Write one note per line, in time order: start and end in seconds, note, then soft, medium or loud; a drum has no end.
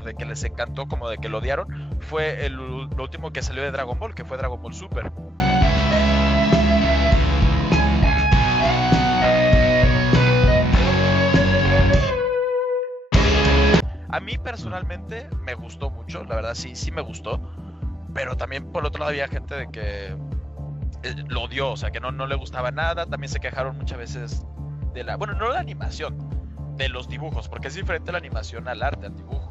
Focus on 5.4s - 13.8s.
5.40 5.54 C2 medium
5.40 5.59 F#2 medium
5.40 5.61 F#2 medium
5.40 5.59 C#3 medium
5.40 5.61 C#3 medium
5.40 5.60 F#3 medium
5.40 5.62 F#3 medium
5.40 5.61 A#3 medium
5.40 5.61 C#4 medium
5.40 5.61 F#4 loud
5.40 5.63 F#5 loud
5.60 5.84 C#2 medium
5.60 8.01 C#3 medium
5.60 8.01 E3 loud
5.60 8.02 G#3 loud
5.60 8.02 C#4 loud
5.60 8.02 E4 loud
5.60 5.91 E5 medium
5.60 kick loud
5.77 snare soft
5.92 6.36 C#2 medium
5.92 7.09 E5 medium
5.92 open hi-hat medium
6.52 6.74 C#2 medium
6.52 snare loud
6.52 open hi-hat medium
6.81 7.05 C#2 loud
6.81 8.02 C#3 medium
6.81 8.01 G#3 medium
6.81 8.01 C#4 loud
7.12 7.56 C#2 medium
7.12 kick loud
7.12 open hi-hat soft
7.42 kick medium
7.72 7.95 C#2 loud
7.72 7.81 G#5 medium
7.72 snare medium
7.72 open hi-hat soft
8.03 8.25 C#2 medium
8.03 8.61 G#5 medium
8.03 kick medium
8.17 snare soft
8.32 8.55 B1 medium
8.32 10.72 B2 medium
8.32 10.72 F#3 loud
8.32 10.73 B3 medium
8.32 10.73 D#4 medium
8.32 10.73 F#4 medium
8.32 kick loud
8.32 open hi-hat soft
8.61 8.86 B1 medium
8.61 9.24 F#5 loud
8.61 snare soft
8.92 9.16 B1 medium
8.92 snare loud
8.92 open hi-hat soft
9.22 9.45 B1 loud
9.22 9.83 D#5 loud
9.52 9.97 B1 medium
9.52 10.71 B2 medium
9.52 10.72 F#3 medium
9.52 10.73 B3 medium
9.52 kick loud
9.52 open hi-hat soft
9.83 10.15 C#5 medium
9.83 kick medium
10.13 10.36 B1 medium
10.13 10.46 B4 medium
10.13 snare medium
10.13 open hi-hat soft
10.44 10.74 E1 medium
10.44 kick medium
10.48 10.55 D#5 medium
10.72 11.17 F#1 medium
10.72 11.91 F#2 medium
10.72 11.92 C#3 medium
10.72 11.92 F#3 medium
10.72 11.92 A#3 loud
10.72 11.93 C#4 medium
10.72 11.93 F#4 medium
10.72 kick loud
10.72 open hi-hat soft
10.78 12.11 C#5 medium
11.34 11.56 F#1 loud
11.34 snare loud
11.34 open hi-hat soft
11.64 11.86 F#1 medium
11.79 kick medium
11.93 kick medium
11.93 crash medium
12.11 12.82 B4 medium
13.13 13.36 C#2 medium
13.13 13.74 C#3 medium
13.13 13.74 E3 medium
13.13 13.75 G#3 medium
13.13 13.80 G#3 medium
13.13 13.80 C#4 medium
13.13 13.75 C#4 loud
13.13 13.76 E4 medium
13.13 13.80 E4 medium
13.13 13.80 C#5 medium
13.13 kick loud
13.13 crash loud
13.18 13.72 G#4 medium
13.45 13.67 C#2 loud
13.45 ride medium
13.74 13.80 C#2 medium
13.74 13.80 C#3 medium
13.74 13.80 E3 medium
13.74 13.80 G#3 loud
13.74 13.80 C#4 loud
13.74 13.80 E4 loud
13.74 snare loud
13.74 ride medium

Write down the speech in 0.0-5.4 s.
de que les encantó como de que lo odiaron, fue el, lo último que salió de Dragon Ball, que fue Dragon Ball Super.